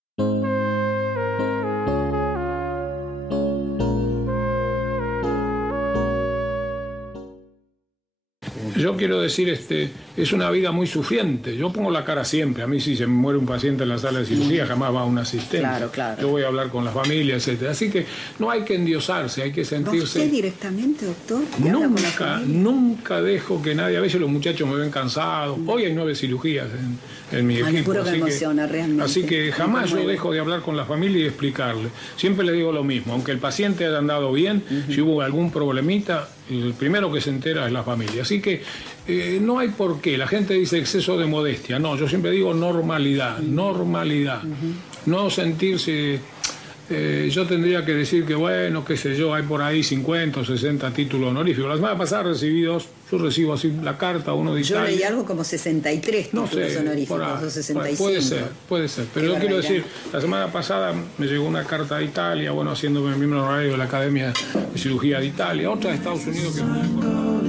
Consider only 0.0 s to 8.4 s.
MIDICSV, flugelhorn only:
0, 0, Header, 1, 2, 480
1, 0, Start_track
1, 0, Tempo, 480000
1, 190, Time_signature, 4, 2, 24, 8
1, 8420, End_track
2, 0, Start_track
2, 0, Title_t, "Flugelhorn"
2, 0, Program_c, 0, 56
2, 440, Note_on_c, 0, 72, 104
2, 1161, Note_on_c, 0, 70, 91
2, 1176, Note_off_c, 0, 72, 0
2, 1638, Note_on_c, 0, 68, 81
2, 1653, Note_off_c, 0, 70, 0
2, 2114, Note_off_c, 0, 68, 0
2, 2120, Note_on_c, 0, 68, 87
2, 2358, Note_on_c, 0, 65, 75
2, 2372, Note_off_c, 0, 68, 0
2, 2834, Note_off_c, 0, 65, 0
2, 4281, Note_on_c, 0, 72, 94
2, 4996, Note_on_c, 0, 70, 83
2, 5011, Note_off_c, 0, 72, 0
2, 5233, Note_on_c, 0, 68, 91
2, 5248, Note_off_c, 0, 70, 0
2, 5712, Note_on_c, 0, 73, 106
2, 5726, Note_off_c, 0, 68, 0
2, 7631, Note_off_c, 0, 73, 0
2, 8420, End_track
0, 0, End_of_file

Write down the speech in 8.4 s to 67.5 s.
yo quiero decir, este, es una vida muy sufriente. Yo pongo la cara siempre. A mí si se me muere un paciente en la sala de cirugía, jamás va un asistente. Claro, claro. Yo voy a hablar con la familia, etc. Así que no hay que endiosarse, hay que sentirse... ¿Usted directamente, doctor? Nunca, nunca dejo que nadie... A veces los muchachos me ven cansado. Hoy hay nueve cirugías en, mi equipo. así, que, realmente. así que jamás yo dejo de hablar con la familia y explicarle. Siempre le digo lo mismo. Aunque el paciente haya andado bien, si hubo algún problemita, el primero que se entera es la familia. Así que eh, no hay por qué. La gente dice exceso de modestia. No, yo siempre digo normalidad, normalidad. No sentirse... Eh, yo tendría que decir que, bueno, qué sé yo, hay por ahí 50 o 60 títulos honoríficos. La semana pasada recibí dos, yo recibo así la carta, uno de Yo leí algo como 63 títulos honoríficos, o 65. Puede ser, puede ser. Pero yo quiero decir, la semana pasada me llegó una carta de Italia, bueno, haciéndome miembro honorario de la Academia de Cirugía de Italia, otra de Estados Unidos que no